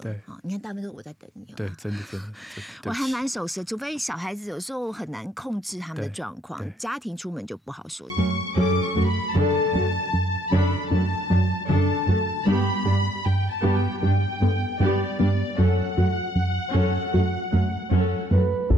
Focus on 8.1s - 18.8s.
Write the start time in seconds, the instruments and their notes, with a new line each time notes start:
Already playing: violin section C#6
8.17 cello section F#2, analog synth bass F#2, viola section F#3 C#4, synth arpeggio sound A3
8.56 cello section F#2, analog synth bass F#2, synth arpeggio sound F#3, viola section C#4 A4, violin section D6
8.82 violin section C#6
8.96 cello section F#2, analog synth bass F#2, viola section A3 F#4, synth arpeggio sound A3
9.07 violin section B5
9.33 cello section F#2, analog synth bass F#2, synth arpeggio sound D3, viola section D4 A4, violin section A5
9.73 cello section F#2, analog synth bass F#2, viola section A3 F#4, synth arpeggio sound D4
10.13 analog synth bass F#2
10.51 cello section F#2, analog synth bass F#2, synth arpeggio sound D3, viola section D4 A4, violin section B5
10.90 cello section F#2, analog synth bass F#2, viola section A3 F#4, synth arpeggio sound D4, violin section A5
11.30 analog synth bass F#2, cello section F#2, viola section F#3 D4, synth arpeggio sound F#3
11.68 cello section F#2, analog synth bass F#2, synth arpeggio sound D3, viola section D4 A4, violin section A5
12.07 cello section F#2, analog synth bass F#2, synth arpeggio sound F#3, viola section A3 F#4
12.46 cello section G2, analog synth bass G2, synth arpeggio sound G3, viola section B3 G4, violin section B5
12.85 cello section G2, analog synth bass G2, viola section G3 D4, synth arpeggio sound G4
13.25 analog synth bass G2, violin section G5
13.51 violin section A5
13.63 cello section G2, analog synth bass G2, synth arpeggio sound G3, viola section B3 G4
13.76 violin section G5
14.01 cello section G2, analog synth bass G2, viola section G3 D4, synth arpeggio sound G4, violin section G5
14.41 cello section G2, analog synth bass G2, viola section D3 B3, synth arpeggio sound B3
14.80 cello section G2, analog synth bass G2, synth arpeggio sound G3, viola section B3 G4, violin section D5
15.18 analog synth bass G2, cello section G2, viola section G3 D4, synth arpeggio sound B3
15.57 analog synth bass F#2, cello section F#2, synth arpeggio sound F#3, viola section C#4 A4, violin section F#5
15.96 analog synth bass F#2, cello section F#2, viola section A3 F#4, synth arpeggio sound F#4
16.35 analog synth bass F#2
16.73 analog synth bass F#2, cello section F#2, synth arpeggio sound F#3, viola section C#4 A4
17.13 analog synth bass F#2, cello section F#2, viola section A3 F#4, synth arpeggio sound F#4
17.52 cello section F#2, analog synth bass F#2, viola section F#3 C#4, synth arpeggio sound A3
17.91 analog synth bass F#2, cello section F#2, synth arpeggio sound F#3, viola section C#4 A4
18.31 analog synth bass F#2, cello section F#2, synth arpeggio sound A3, viola section A3 F#4, soft synth lead B4
18.70 cello section F#2, analog synth bass F#2, synth arpeggio sound F#3, viola section C#4 F#4, soft synth lead A4, taiko